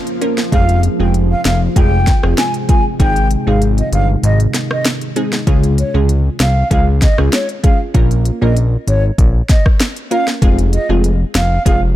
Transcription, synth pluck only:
0.21 0.36 A#3 medium
0.21 0.36 C#4 medium
0.21 0.36 F4 medium
0.21 0.36 A#4 medium
0.52 0.96 G#3 medium
0.52 0.96 C4 medium
0.52 0.96 F4 medium
0.52 0.96 G#4 loud
1.00 1.13 G#3 medium
1.00 1.13 C4 medium
1.00 1.13 F4 medium
1.00 1.13 G#4 medium
1.76 1.91 G#3 loud
1.76 1.91 C4 medium
1.76 1.91 F4 medium
1.76 1.91 G#4 loud
2.23 2.36 G#3 medium
2.23 2.36 C4 medium
2.23 2.37 F4 medium
2.23 2.37 G#4 medium
2.69 2.83 G#3 medium
2.69 2.84 C4 medium
2.69 2.84 F4 medium
2.69 2.84 G#4 medium
2.99 3.43 G#3 medium
2.99 3.43 C4 medium
2.99 3.43 D#4 medium
2.99 3.43 G#4 loud
3.47 3.60 G#3 medium
3.47 3.60 C4 medium
3.47 3.60 D#4 medium
3.47 3.60 G#4 medium
5.16 5.31 G#3 medium
5.16 5.31 C4 medium
5.16 5.31 D#4 medium
5.16 5.31 G#4 medium
5.47 5.90 G#3 loud
5.47 5.91 C#4 medium
5.47 5.91 F4 medium
5.47 5.91 G#4 loud
5.94 6.07 G#3 medium
5.94 6.08 C#4 medium
5.94 6.08 F4 medium
5.94 6.08 G#4 medium
6.71 6.86 G#3 loud
6.71 6.86 C#4 medium
6.71 6.86 F4 medium
6.71 6.86 G#4 loud
7.18 7.31 G#3 medium
7.18 7.31 C#4 medium
7.18 7.31 F4 medium
7.18 7.31 G#4 medium
7.63 7.78 G#3 medium
7.63 7.78 C#4 medium
7.63 7.79 F4 medium
7.63 7.79 G#4 medium
7.94 8.38 A#3 loud
7.94 8.38 C#4 medium
7.94 8.38 F4 medium
7.94 8.38 A#4 loud
8.42 8.55 A#3 medium
8.42 8.55 C#4 medium
8.42 8.55 F4 medium
8.42 8.55 A#4 medium
10.11 10.26 A#3 medium
10.11 10.26 C#4 medium
10.11 10.26 F4 medium
10.11 10.26 A#4 medium
10.42 10.85 G#3 loud
10.42 10.85 C4 medium
10.42 10.86 F4 medium
10.42 10.86 G#4 loud
10.89 11.02 G#3 medium
10.89 11.03 C4 medium
10.89 11.03 F4 medium
10.89 11.03 G#4 medium
11.65 11.80 G#3 medium
11.65 11.80 C4 medium
11.65 11.81 F4 medium
11.65 11.81 G#4 loud

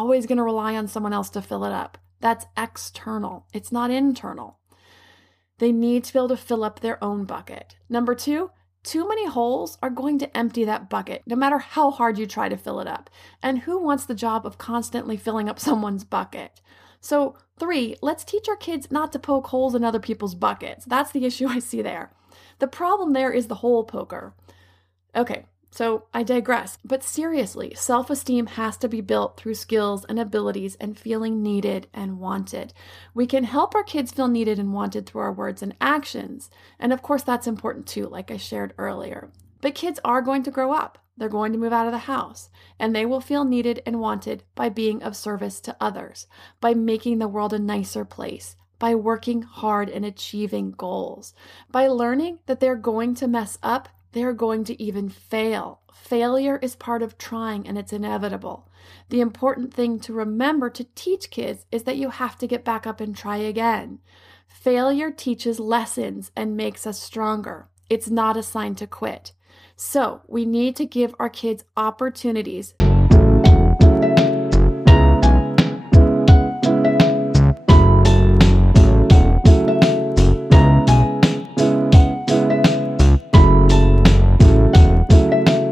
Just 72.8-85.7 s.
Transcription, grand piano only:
73.10 73.62 C#3 medium
73.10 73.62 F#3 medium
73.10 73.62 A3 medium
73.10 73.63 E4 medium
73.79 74.79 C#3 medium
73.79 74.80 F#3 medium
73.79 74.80 A3 medium
73.79 74.81 E4 loud
74.85 75.69 C#3 medium
74.85 75.70 G#3 medium
74.85 75.70 B3 medium
74.85 75.71 E4 loud
75.92 76.44 C#3 medium
75.92 76.44 G#3 medium
75.92 76.45 B3 medium
75.92 76.45 E4 loud
76.62 77.29 C#3 loud
76.62 77.29 G#3 medium
76.62 77.30 B3 medium
76.62 77.30 E4 loud
77.68 78.52 C#3 loud
77.68 78.52 F#3 medium
77.68 78.53 A3 medium
77.68 78.53 E4 loud
78.74 79.26 C#3 medium
78.74 79.27 F#3 medium
78.74 79.27 A3 medium
78.74 79.27 E4 medium
79.44 80.44 C#3 medium
79.44 80.44 F#3 medium
79.44 80.45 A3 medium
79.44 80.45 E4 loud
80.50 81.34 C#3 medium
80.50 81.35 G#3 medium
80.50 81.35 B3 medium
80.50 81.35 E4 loud
81.57 82.08 C#3 loud
81.57 82.09 G#3 medium
81.57 82.09 B3 medium
81.57 82.10 E4 loud
82.27 82.94 C#3 medium
82.27 82.94 G#3 medium
82.27 82.95 B3 medium
82.27 82.95 E4 loud
83.33 84.17 C#3 loud
83.33 84.17 F#3 medium
83.33 84.18 A3 medium
83.33 84.18 E4 loud
84.39 84.91 C#3 medium
84.39 84.91 F#3 medium
84.39 84.92 A3 medium
84.39 84.92 E4 medium
85.09 85.72 C#3 medium
85.09 85.72 F#3 medium
85.09 85.72 A3 medium
85.09 85.72 E4 loud

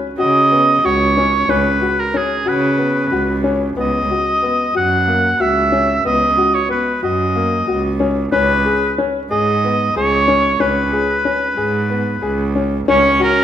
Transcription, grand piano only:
0.18 0.39 F#4 medium
0.51 0.72 B3 medium
0.84 1.04 F#4 medium
1.17 1.37 C#4 medium
1.49 1.69 C#4 medium
1.81 2.02 F#4 medium
2.14 2.34 C#4 medium
2.46 2.66 F#4 medium
2.78 2.99 B3 medium
3.12 3.32 F#4 medium
3.44 3.64 C#4 medium
3.77 3.97 B3 medium
4.11 4.31 F#4 medium
4.42 4.63 B3 medium
4.75 4.95 F#4 medium
5.07 5.28 A#3 medium
5.40 5.60 F#4 medium
5.72 5.93 C#4 medium
6.05 6.25 B3 medium
6.37 6.58 F#4 medium
6.69 6.90 B3 medium
7.03 7.23 F#4 medium
7.36 7.56 A#3 medium
7.67 7.88 F#4 medium
8.00 8.21 C#4 medium
8.32 8.53 C#4 medium
8.66 8.86 G#4 medium
8.98 9.19 C#4 medium
9.31 9.51 G#4 medium
9.64 9.84 B3 medium
9.96 10.17 G#4 medium
10.28 10.48 C#4 medium
10.60 10.81 C#4 medium
10.93 11.13 G#4 medium
11.25 11.46 C#4 medium
11.57 11.78 G#4 medium
11.90 12.11 B3 medium
12.22 12.43 G#4 medium
12.56 12.76 C#4 medium
12.88 13.09 C#4 medium
13.19 13.40 F#4 medium

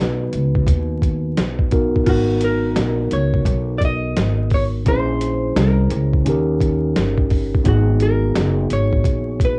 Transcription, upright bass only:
0.00 0.31 B1 medium
0.33 0.66 C#2 medium
0.67 1.33 D#2 loud
1.38 2.04 B1 medium
2.07 2.73 G#1 medium
2.77 3.10 A#1 loud
3.12 3.45 C#2 medium
3.45 4.12 B1 loud
4.17 4.83 G#1 medium
4.86 5.53 A#1 loud
5.56 5.89 C2 loud
5.91 6.24 C#2 loud
6.26 6.92 D#2 loud
6.96 7.62 G1 medium
7.66 8.32 G#1 loud
8.36 8.69 F#1 loud
8.71 9.04 G#1 medium
9.05 9.58 A#1 medium

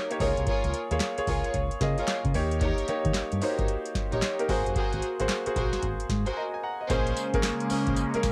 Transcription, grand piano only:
0.00 0.10 A#3 medium
0.00 0.11 D#4 medium
0.00 0.21 F#4 medium
0.00 0.11 G4 medium
0.00 0.12 C#5 loud
0.10 0.18 A#3 medium
0.10 0.19 D#4 medium
0.10 0.19 G4 medium
0.10 0.19 C#5 medium
0.20 0.75 A#3 medium
0.20 0.28 D#4 medium
0.20 0.76 G#4 medium
0.20 0.76 C#5 loud
0.27 0.79 F4 medium
0.91 1.11 A#3 medium
0.91 1.12 F4 medium
0.91 1.12 G#4 medium
0.91 1.12 C#5 loud
1.17 1.72 A#3 medium
1.17 1.72 F4 medium
1.17 1.72 G#4 medium
1.17 1.73 C#5 loud
1.81 2.33 A#3 loud
1.81 2.35 F4 medium
1.81 2.35 G#4 medium
1.81 2.35 D#5 loud
2.34 2.81 A#3 medium
2.34 2.81 D#4 medium
2.34 2.81 G4 medium
2.34 2.82 C#5 loud
2.88 3.35 A#3 medium
2.88 3.35 D#4 medium
2.88 3.35 G4 medium
2.88 3.35 C#5 medium
3.42 4.20 A#3 medium
3.42 4.20 D#4 medium
3.42 3.50 F#4 medium
3.42 4.20 C5 medium
3.49 4.23 G4 medium
4.39 4.47 A#3 medium
4.39 4.47 D#4 medium
4.39 4.47 G4 medium
4.39 4.47 A#4 medium
4.49 5.04 A#3 medium
4.49 5.04 F#4 medium
4.49 5.05 G#4 medium
4.49 5.05 C5 loud
5.20 5.40 A#3 medium
5.20 5.40 F#4 medium
5.20 5.41 G#4 medium
5.20 5.41 C5 loud
5.46 6.01 A#3 medium
5.46 6.01 F#4 medium
5.46 6.01 G#4 medium
5.46 6.01 C5 medium
6.37 6.61 D#5 medium
6.37 6.53 A#5 medium
6.54 6.63 G#5 medium
6.63 6.80 F#5 medium
6.63 6.88 A#5 medium
6.81 7.06 D#5 medium
6.90 7.24 A#3 medium
6.90 7.25 C#4 medium
6.90 7.25 G#4 medium
6.90 7.25 C5 loud
7.33 7.96 A#3 medium
7.33 7.96 C#4 medium
7.33 7.96 G#4 medium
7.33 7.97 A#4 loud
8.14 8.32 A#3 medium
8.14 8.32 C#4 medium
8.14 8.32 G#4 medium
8.14 8.32 A#4 loud

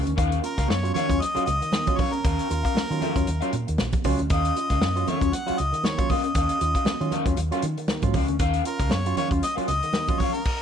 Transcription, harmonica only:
0.45 0.71 A#4 medium
0.69 0.94 C#5 medium
0.94 1.23 C#5 medium
1.21 1.45 D#5 loud
1.46 1.99 D#5 loud
1.98 2.15 C#5 medium
2.14 3.68 A#4 loud
4.32 5.10 D#5 loud
5.09 5.36 C#5 medium
5.35 5.61 F#5 loud
5.60 5.87 D#5 medium
5.85 6.13 C#5 loud
6.11 6.24 D#5 medium
6.24 7.23 D#5 loud
8.67 8.94 A#4 medium
8.93 9.17 C#5 medium
9.18 9.29 C#5 medium
9.44 9.55 D#5 loud
9.68 10.21 D#5 loud
10.20 10.35 C#5 medium
10.33 10.61 A#4 loud

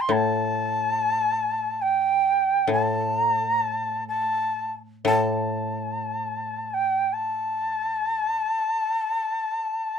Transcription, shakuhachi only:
0.00 0.14 C6 medium
0.12 1.83 A5 medium
1.82 2.71 G5 medium
2.73 3.20 A5 medium
3.20 3.32 A#5 medium
3.32 3.46 A5 medium
3.46 3.59 A#5 medium
3.59 4.04 A5 medium
4.09 4.72 A5 medium
5.07 6.70 A5 medium
6.70 7.15 G5 medium
6.70 6.75 A5 medium
7.13 9.98 A5 medium

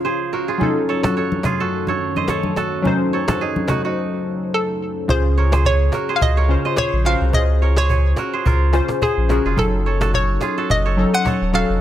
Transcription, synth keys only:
0.00 0.55 C#3 medium
0.00 0.56 C#4 medium
0.00 0.57 F4 medium
0.00 0.58 C#5 medium
0.58 2.79 F#3 medium
0.58 2.80 C#4 medium
0.58 2.81 D#4 medium
0.63 2.82 A4 medium
2.82 5.04 F#3 medium
2.82 5.05 C#4 medium
2.82 5.05 D#4 medium
2.87 5.06 C5 medium
5.08 6.11 C#3 medium
5.08 6.12 C#4 medium
5.08 6.12 F4 medium
5.08 6.12 G#4 medium
6.48 7.00 C#3 medium
6.48 7.00 C#4 medium
6.48 7.01 F4 medium
6.48 7.01 C5 medium
7.04 7.30 C#3 medium
7.04 7.31 C#4 medium
7.04 7.31 F4 medium
7.04 7.32 C5 medium
7.32 8.35 C#3 medium
7.32 8.36 C#4 medium
7.32 8.36 F4 medium
7.32 8.37 G#4 medium
8.72 9.24 C#3 medium
8.72 9.25 C#4 medium
8.72 9.25 F4 medium
8.72 9.25 C5 medium
9.28 9.55 C#3 medium
9.28 9.55 C#4 medium
9.28 9.56 F4 medium
9.28 9.56 G#4 medium
9.56 10.60 F#3 medium
9.56 10.60 C#4 medium
9.56 10.61 D#4 medium
9.56 10.61 A4 medium
10.97 11.49 F#3 medium
10.97 11.49 C#4 medium
10.97 11.49 D#4 medium
10.97 11.50 A4 medium
11.53 11.79 F#3 medium
11.53 11.79 C#4 medium
11.53 11.80 D#4 medium
11.53 11.80 A4 medium

